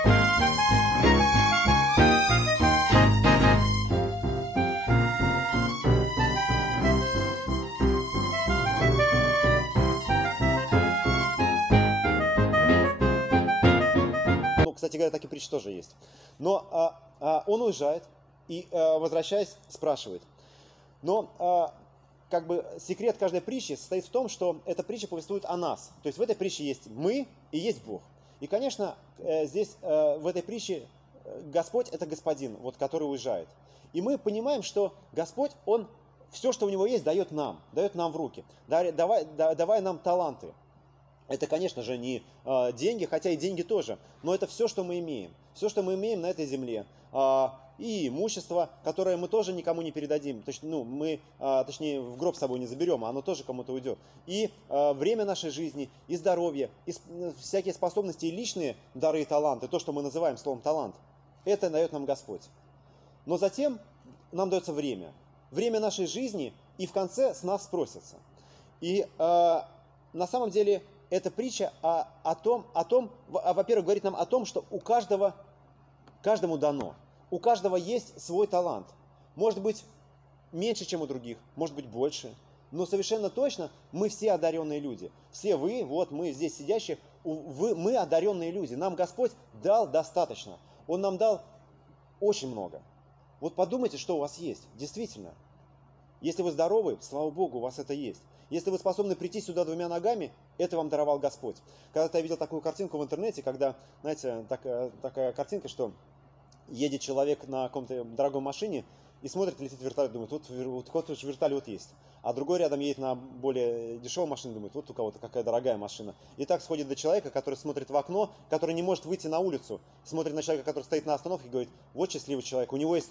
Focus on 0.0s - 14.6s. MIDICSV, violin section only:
0, 0, Header, 1, 2, 480
1, 0, Start_track
1, 0, Key_signature, -4, "major"
1, 0, Tempo, 318302
1, 83, Time_signature, 3, 2, 24, 8
1, 4880, Tempo, 326087
1, 5853, Key_signature, -4, "minor"
1, 17840, Tempo, 317460
1, 21780, End_track
2, 0, Start_track
2, 0, Title_t, "Violin section"
2, 0, Program_c, 0, 48
2, 68, Note_on_c, 0, 84, 98
2, 1473, Note_off_c, 0, 84, 0
2, 1535, Note_on_c, 0, 85, 93
2, 2805, Note_off_c, 0, 85, 0
2, 2860, Note_on_c, 0, 86, 68
2, 2966, Note_off_c, 0, 86, 0
2, 2970, Note_on_c, 0, 87, 100
2, 3905, Note_on_c, 0, 84, 96
2, 3920, Note_off_c, 0, 87, 0
2, 4355, Note_off_c, 0, 84, 0
2, 4380, Note_on_c, 0, 82, 90
2, 4859, Note_off_c, 0, 82, 0
2, 4877, Note_on_c, 0, 82, 83
2, 5328, Note_off_c, 0, 82, 0
2, 5381, Note_on_c, 0, 84, 88
2, 5828, Note_off_c, 0, 84, 0
2, 5860, Note_on_c, 0, 77, 59
2, 7246, Note_off_c, 0, 77, 0
2, 7285, Note_on_c, 0, 82, 74
2, 8247, Note_on_c, 0, 84, 74
2, 8254, Note_off_c, 0, 82, 0
2, 8492, Note_off_c, 0, 84, 0
2, 8500, Note_on_c, 0, 85, 69
2, 8736, Note_off_c, 0, 85, 0
2, 8737, Note_on_c, 0, 83, 83
2, 10096, Note_off_c, 0, 83, 0
2, 10164, Note_on_c, 0, 84, 73
2, 11065, Note_off_c, 0, 84, 0
2, 11133, Note_on_c, 0, 84, 62
2, 11353, Note_off_c, 0, 84, 0
2, 11375, Note_on_c, 0, 82, 59
2, 11596, Note_off_c, 0, 82, 0
2, 11617, Note_on_c, 0, 84, 74
2, 13057, Note_on_c, 0, 85, 76
2, 13066, Note_off_c, 0, 84, 0
2, 13990, Note_on_c, 0, 83, 74
2, 14005, Note_off_c, 0, 85, 0
2, 14465, Note_on_c, 0, 84, 75
2, 14473, Note_off_c, 0, 83, 0
2, 14912, Note_off_c, 0, 84, 0
2, 14926, Note_on_c, 0, 82, 75
2, 15889, Note_off_c, 0, 82, 0
2, 15908, Note_on_c, 0, 80, 70
2, 16374, Note_on_c, 0, 85, 76
2, 16386, Note_off_c, 0, 80, 0
2, 16605, Note_off_c, 0, 85, 0
2, 16615, Note_on_c, 0, 84, 68
2, 16866, Note_off_c, 0, 84, 0
2, 16881, Note_on_c, 0, 82, 71
2, 17121, Note_off_c, 0, 82, 0
2, 17123, Note_on_c, 0, 80, 56
2, 17344, Note_off_c, 0, 80, 0
2, 21780, End_track
0, 0, End_of_file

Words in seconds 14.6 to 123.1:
Ну, кстати говоря, такие притчи тоже есть. Но а, а, он уезжает и, а, возвращаясь, спрашивает. Но а, как бы секрет каждой притчи состоит в том, что эта притча повествует о нас. То есть в этой притче есть мы и есть Бог. И, конечно, э, здесь э, в этой притче э, Господь– это Господин, вот, который уезжает. И мы понимаем, что Господь, Он все, что у него есть, дает нам, дает нам в руки. Давай, давай нам таланты. Это, конечно же, не деньги, хотя и деньги тоже, но это все, что мы имеем. Все, что мы имеем на этой земле. Э, и имущество, которое мы тоже никому не передадим. Точнее, ну, мы, э, точнее, в гроб с собой не заберем, а оно тоже кому-то уйдет. И э, время нашей жизни, и здоровье, и всякие способности, и личные дары и таланты, то, что мы называем словом талант, это дает нам Господь. Но затем нам дается время время нашей жизни, и в конце с нас спросятся. И э, на самом деле эта притча о, о том, о том а, во-первых, говорит нам о том, что у каждого, каждому дано, у каждого есть свой талант. Может быть, меньше, чем у других, может быть, больше. Но совершенно точно мы все одаренные люди. Все вы, вот мы здесь сидящие, вы, мы одаренные люди. Нам Господь дал достаточно. Он нам дал очень много. Вот подумайте, что у вас есть. Действительно. Если вы здоровы, слава Богу, у вас это есть. Если вы способны прийти сюда двумя ногами, это вам даровал Господь. Когда-то я видел такую картинку в интернете, когда, знаете, такая, такая картинка, что едет человек на каком-то дорогой машине и смотрит, летит вертолет, думает, вот, вот, вот вертолет есть. А другой рядом едет на более дешевой машине, думает, вот у кого-то какая дорогая машина. И так сходит до человека, который смотрит в окно, который не может выйти на улицу, смотрит на человека, который стоит на остановке и говорит, вот счастливый человек, у него есть